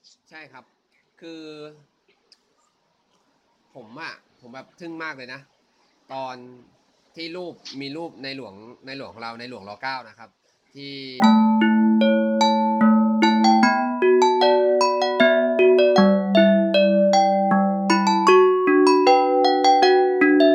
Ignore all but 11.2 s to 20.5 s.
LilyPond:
\new Staff \with { instrumentName = "Handbells" } { \time 3/4 \key d \major \tempo 4 = 77 << { a''2 r8 a''16 g''16 | b''8. a''16 fis''8. fis''16 e''8. d''16 | fis''8 e''8 d''4. b''16 a''16 | cis'''8. b''16 g''8. g''16 fis''8. e''16 | } \\ { a8 e'8 cis''8 a''8 a8 e'8 | b8 fis'8 d''8 b''8 b8 fis'8 | g8 e'4 g''8 g8 e'8 | fis'8 d'8 b'8 fis''8 fis'8 d'8 | } >> }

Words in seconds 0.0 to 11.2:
ใช่ครับคือผมอะผมแบบทึ่งมากเลยนะตอนที่รูปมีรูปในหลวงในหลวงของเราในหลวงรอเก้านะครับที่